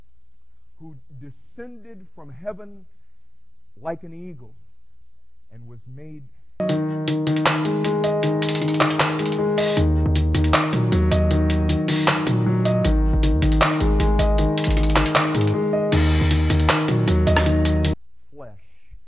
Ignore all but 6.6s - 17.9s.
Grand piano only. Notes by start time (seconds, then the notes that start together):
Already playing: D#3 F#3 D#5
6.69 D#3
7.08 D#3
7.27 D#3
7.46 D#3
7.65 G#3
7.85 G#3
8.04 D#5
8.23 D#3
8.61 D#3
8.81 D#3
9.00 D#3
9.19 G#3
9.38 G#3
9.58 D#5
9.77 D#3
10.15 D#3
10.35 D#3
10.54 D#3
10.73 F#3
10.92 F#3
11.11 D#5
11.31 D#3
11.69 D#3
11.88 D#3
12.08 D#3
12.27 F#3
12.46 F#3
12.65 D#5
12.85 D#3
13.23 D#3
13.42 D#3
13.61 D#3
13.80 G#3
14.00 G#3
14.19 D#5
14.39 D#3
14.77 D#3
14.96 D#3
15.15 D#3
15.35 G#3
15.54 G#3
15.73 D#5
15.92 D#3
16.31 D#3
16.50 D#3
16.69 D#3
16.89 F#3
17.07 F#3
17.27 D#5
17.46 D#3
17.84 D#3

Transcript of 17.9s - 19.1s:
flesh.